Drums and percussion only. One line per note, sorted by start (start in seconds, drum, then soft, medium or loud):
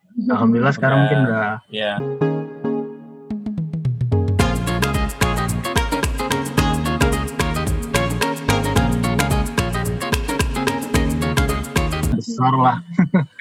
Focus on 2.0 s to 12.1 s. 3.30 high tom medium
3.46 high tom medium
3.58 mid tom medium
3.73 mid tom medium
3.85 mid tom medium
4.01 mid tom medium
4.12 floor tom loud
4.28 floor tom medium
4.40 finger snap medium
4.40 kick loud
4.40 cross-stick medium
4.40 low conga medium
4.40 shaker medium
4.55 shaker soft
4.67 low bongo medium
4.67 shaker medium
4.82 finger snap medium
4.82 cross-stick loud
4.82 low bongo medium
4.82 shaker medium
4.94 kick loud
4.94 high bongo medium
4.94 shaker medium
5.10 shaker medium
5.21 finger snap medium
5.21 kick medium
5.21 cross-stick loud
5.21 shaker medium
5.37 shaker medium
5.49 low conga medium
5.49 shaker medium
5.64 shaker medium
5.76 finger snap medium
5.76 kick medium
5.76 cross-stick loud
5.76 shaker medium
5.92 low bongo medium
5.92 shaker medium
6.03 finger snap medium
6.03 kick loud
6.03 cross-stick loud
6.03 high bongo medium
6.03 shaker medium
6.18 shaker soft
6.31 finger snap medium
6.31 cross-stick loud
6.31 high bongo soft
6.31 low conga medium
6.31 shaker soft
6.46 low bongo medium
6.46 shaker medium
6.58 finger snap medium
6.58 kick loud
6.58 cross-stick medium
6.58 low conga medium
6.58 shaker medium
6.74 shaker soft
6.85 low bongo medium
6.85 shaker medium
7.01 finger snap medium
7.01 kick loud
7.01 cross-stick loud
7.01 low bongo medium
7.01 shaker medium
7.12 high bongo medium
7.12 shaker medium
7.28 shaker medium
7.40 finger snap medium
7.40 kick medium
7.40 cross-stick loud
7.40 shaker medium
7.55 shaker medium
7.67 kick medium
7.67 low conga medium
7.67 shaker medium
7.83 shaker medium
7.95 finger snap medium
7.95 cross-stick loud
7.95 shaker medium
8.10 low bongo medium
8.10 shaker medium
8.21 finger snap medium
8.21 cross-stick loud
8.21 high bongo medium
8.21 shaker medium
8.36 shaker medium
8.49 finger snap medium
8.49 cross-stick loud
8.49 high bongo soft
8.49 low conga medium
8.49 shaker soft
8.64 low bongo medium
8.64 shaker medium
8.76 finger snap medium
8.76 kick loud
8.76 cross-stick medium
8.76 low conga medium
8.76 shaker medium
8.92 shaker soft
9.03 low bongo medium
9.03 shaker medium
9.19 finger snap medium
9.19 cross-stick loud
9.19 low bongo medium
9.19 shaker medium
9.31 kick medium
9.31 high bongo medium
9.31 shaker medium
9.46 shaker medium
9.58 finger snap medium
9.58 kick medium
9.58 cross-stick loud
9.58 shaker medium
9.73 shaker medium
9.85 low conga medium
9.85 shaker medium
10.01 shaker medium
10.12 finger snap medium
10.12 kick loud
10.12 cross-stick loud
10.12 shaker medium
10.28 low bongo medium
10.28 shaker medium
10.39 finger snap medium
10.39 kick loud
10.39 cross-stick medium
10.39 high bongo medium
10.39 shaker medium
10.55 shaker medium
10.67 finger snap medium
10.67 cross-stick loud
10.67 high bongo soft
10.67 low conga medium
10.67 shaker soft
10.82 low bongo medium
10.82 shaker medium
10.94 finger snap medium
10.94 kick loud
10.94 cross-stick medium
10.94 low conga medium
10.94 shaker medium
11.10 shaker soft
11.22 low bongo medium
11.22 shaker medium
11.37 finger snap medium
11.37 kick loud
11.37 cross-stick loud
11.37 low bongo medium
11.37 shaker medium
11.49 high bongo medium
11.49 shaker medium
11.64 shaker medium
11.76 finger snap medium
11.76 kick medium
11.76 cross-stick loud
11.76 shaker medium
11.91 shaker medium
12.03 kick medium
12.03 low conga medium
12.03 shaker medium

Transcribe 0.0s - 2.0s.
Alhamdulillah sekarang udah, mungkin udah yeah.